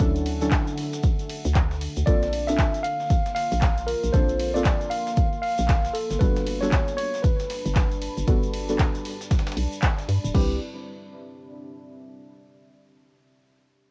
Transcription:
Already playing: D3 A4 E5 F#5
0.00 D2 F#3 C#4 D4 E4 A4, kick, closed hi-hat, shaker
0.16 closed hi-hat, shaker
0.26 closed hi-hat, open hi-hat, ride
0.41 F#3 C#4 D4 E4 A4, shaker
0.51 kick, snare, clap, closed hi-hat, shaker
0.67 closed hi-hat, shaker
0.78 open hi-hat, ride
0.93 snare, closed hi-hat, shaker
1.03 kick, closed hi-hat, shaker
1.19 closed hi-hat, shaker
1.29 closed hi-hat, open hi-hat, ride
1.45 D2, shaker
1.55 kick, snare, clap, closed hi-hat, shaker
1.71 snare, closed hi-hat, shaker
1.81 closed hi-hat, open hi-hat, ride
1.96 D2, closed hi-hat, shaker
2.06 A#1 A#3 C4 D4 F4 A4 D5, kick, closed hi-hat, shaker
2.22 snare, closed hi-hat, shaker
2.33 C6, closed hi-hat, open hi-hat, ride
2.47 A#3 C4 D4 F4 A4 E5, snare, shaker
2.58 kick, snare, clap, closed hi-hat, shaker
2.74 closed hi-hat, shaker
2.83 F5, closed hi-hat, open hi-hat, ride
3.00 snare, closed hi-hat, shaker
3.10 kick, closed hi-hat, shaker
3.26 snare, closed hi-hat, shaker
3.35 F5, snare, closed hi-hat, open hi-hat, ride
3.52 A#1, closed hi-hat, open hi-hat, shaker
3.62 kick, snare, clap, closed hi-hat, shaker
3.78 closed hi-hat, shaker
3.87 A#4, closed hi-hat, open hi-hat, ride
4.04 A#1, closed hi-hat, shaker
4.13 A#1 A#3 C4 D4 F4 A4 C5, kick, closed hi-hat, shaker
4.28 closed hi-hat, shaker
4.40 closed hi-hat, open hi-hat, ride
4.54 A#3 C4 D4 F4 A4 D5, shaker
4.65 kick, snare, clap, closed hi-hat, shaker
4.81 closed hi-hat, shaker
4.90 F5, open hi-hat, ride
5.07 snare, closed hi-hat, shaker
5.16 kick, closed hi-hat, shaker
5.33 closed hi-hat, shaker
5.42 F5, closed hi-hat, open hi-hat, ride
5.58 A#1, shaker
5.68 kick, snare, clap, closed hi-hat, shaker
5.85 snare, closed hi-hat, shaker
5.93 G3 A4, closed hi-hat, open hi-hat, ride
6.05 D4
6.11 G1, snare, closed hi-hat, shaker
6.19 G1 G3 B3 D4 F#4 A4 B4, kick, closed hi-hat, shaker
6.32 B5
6.36 snare, closed hi-hat, shaker
6.41 A5
6.46 closed hi-hat, open hi-hat, ride
6.61 G3 B3 D4 F#4 A4 C#5, snare, shaker
6.72 kick, snare, clap, closed hi-hat, shaker
6.88 closed hi-hat, shaker
6.97 C#5, closed hi-hat, open hi-hat, ride
7.14 snare, closed hi-hat, shaker
7.22 B4, kick, closed hi-hat, shaker
7.40 snare, closed hi-hat, shaker
7.50 snare, closed hi-hat, open hi-hat, ride
7.66 G1, closed hi-hat, open hi-hat, shaker
7.75 kick, snare, clap, closed hi-hat, shaker
7.92 closed hi-hat, shaker
8.02 closed hi-hat, open hi-hat, ride
8.17 G1, closed hi-hat, shaker
8.27 G1 G3 B3 D4 F#4 A4, kick, closed hi-hat, shaker
8.43 closed hi-hat, shaker
8.53 closed hi-hat, open hi-hat, ride
8.69 G3 B3 D4 F#4 A4, shaker
8.79 kick, snare, clap, closed hi-hat, shaker
8.95 closed hi-hat, shaker
9.05 open hi-hat, ride
9.21 snare, closed hi-hat, shaker
9.31 kick, snare, closed hi-hat, shaker
9.39 snare, closed hi-hat
9.47 snare, closed hi-hat, shaker
9.52 snare, closed hi-hat
9.57 B1, closed hi-hat, open hi-hat, ride
9.73 shaker
9.82 kick, snare, clap, closed hi-hat, shaker
9.98 snare, closed hi-hat, shaker
10.09 G2, closed hi-hat, open hi-hat, ride
10.24 D1, closed hi-hat, shaker
10.34 C2 G3 C4 D4 E4 G4 B4, kick, crash
10.44 G4
10.52 D5
10.58 E5

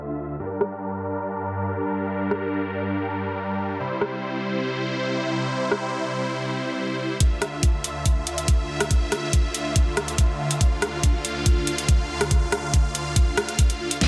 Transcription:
Already playing: D2 D3 F4 E5
0.40 G2 G3 D4 A#4
0.61 cross-stick
2.31 cross-stick
3.80 C3 E4 C5
4.01 cross-stick
5.71 cross-stick
7.20 D2 D3 F4 E5, kick, closed hi-hat
7.42 cross-stick, closed hi-hat
7.63 kick, closed hi-hat
7.84 closed hi-hat
8.06 kick, closed hi-hat
8.27 closed hi-hat
8.38 closed hi-hat
8.48 kick, closed hi-hat
8.80 cross-stick, closed hi-hat
8.91 kick, closed hi-hat
9.12 cross-stick, closed hi-hat
9.33 kick, closed hi-hat
9.54 closed hi-hat
9.76 kick, closed hi-hat
9.97 cross-stick, closed hi-hat
10.08 closed hi-hat
10.18 kick, closed hi-hat
10.51 closed hi-hat
10.61 F5, kick, closed hi-hat
10.82 cross-stick, closed hi-hat
11.03 kick, closed hi-hat
11.25 closed hi-hat
11.46 kick, closed hi-hat
11.67 closed hi-hat
11.78 closed hi-hat
11.89 kick, closed hi-hat
12.21 cross-stick, closed hi-hat
12.31 kick, closed hi-hat
12.52 cross-stick, closed hi-hat
12.74 kick, closed hi-hat
12.95 closed hi-hat
13.16 kick, closed hi-hat
13.37 cross-stick, closed hi-hat
13.49 closed hi-hat
13.59 kick, closed hi-hat
13.70 closed hi-hat
13.91 closed hi-hat
14.01 kick, snare, closed hi-hat

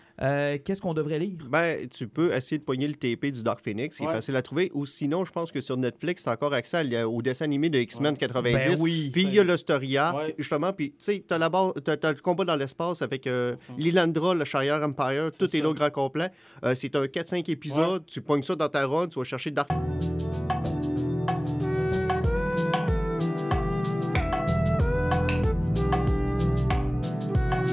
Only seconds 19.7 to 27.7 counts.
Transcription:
Already playing: E2 B2 D3 A3 B3 F#4 A4
19.70 E3 D4
20.00 E3, shaker
20.19 shaker
20.32 B3, shaker
20.50 low woodblock
20.64 E3, frame drum, shaker
20.83 shaker
20.96 B2, shaker
21.28 E3, low woodblock, shaker
21.45 B2, shaker
21.60 A3 F#4 G4, shaker
21.77 E3
21.92 F#3, frame drum, shaker
22.10 low woodblock, shaker
22.23 D3 E3 G3 A3 E4 A#4, kick, shaker
22.35 B4
22.56 E3, shaker
22.74 finger snap, low woodblock, shaker
22.88 B3 A4, kick, shaker
23.20 E3 G4, shaker
23.38 shaker
23.51 B2, kick, low woodblock, shaker
23.84 B3, shaker
24.01 E3, shaker
24.15 E1 E3 F#5, finger snap, kick, shaker
24.20 E5
24.33 low woodblock
24.47 E1 E3, shaker
24.66 shaker
24.79 E1 B3 D4 B4, kick, shaker
25.11 E3, low woodblock, shaker
25.29 finger snap, shaker
25.43 B2 A4, kick, shaker
25.75 B1 B3 G4, shaker
25.92 E3, low woodblock, shaker
26.07 E3, kick, shaker
26.39 E3, shaker
26.57 shaker
26.71 B3, finger snap, kick, low woodblock, shaker
27.03 E3, shaker
27.21 shaker
27.28 G4
27.35 B2 C#3 F#3 E4 F#4, kick, shaker
27.52 low woodblock
27.66 B3, shaker

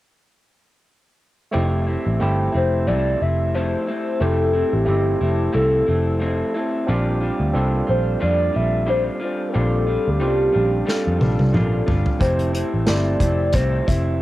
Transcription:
1.51 F1 F3 A3 C4 E4 G4
1.87 A3 C4 E4
2.06 A1
2.19 G1 F3 A3 C4 E4 G4
2.52 F1 A3 C4 E4 C5
2.87 C2 F3 A3 C4 E4 D5
3.20 F1 A3 C4 E4 E5
3.54 F3 A3 C4 E4 C5
3.87 A3 C4 E4 C5
4.19 F1 F3 A3 C4 E4 G4 A4
4.53 A3 C4 E4
4.73 A1 G4
4.85 G1 F3 A3 C4 E4 G4
5.21 F1 A3 C4 E4 G4
5.53 C2 F3 A3 C4 E4 A4
5.87 F1 A3 C4 E4
6.20 F3 A3 C4 E4
6.54 A3 C4 E4
6.87 A#1 A#2 G3 C4 D4 F4 G4
7.20 G3 D4 F4
7.40 D2
7.53 C2 A#2 G3 C4 D4 F4 A4
7.87 A#1 G3 D4 F4 C5
8.20 F2 A#2 G3 D4 F4 D5
8.53 A#1 G3 D4 F4 E5
8.86 A#2 G3 D4 F4 C5
9.20 G3 D4 F4
9.25 C5
9.49 A#4
9.53 A#1 A#2 G3 C4 D4 F4 G4 A4
9.87 G3 D4 F4
10.08 D2 G4
10.19 C2 A#2 G3 C4 C#4 D4 F4 G4
10.27 D4
10.52 A#1 G3 D4 F4
10.58 G4
10.86 A#2 G3 D4 F4, snare
10.90 A4
11.07 F2
11.19 A#1 G3 D4 F4, high tom
11.39 C2, high tom
11.53 A#1 A#2 G3 D4 F4, mid tom
11.87 G1 G3 D4 F4, floor tom
12.06 floor tom
12.19 F1 F3 A3 C4 E4 G4 C5, kick, closed hi-hat
12.39 closed hi-hat
12.53 A3 C4 E4 C5, closed hi-hat
12.74 A1
12.86 G1 F3 A3 C4 E4 G4 D5, snare, closed hi-hat
13.20 F1 A3 C4 E4, kick, closed hi-hat
13.53 C2 F3 A3 C4 E4 C5, kick, closed hi-hat
13.86 F1 A3 C4 E4 E5, kick, closed hi-hat

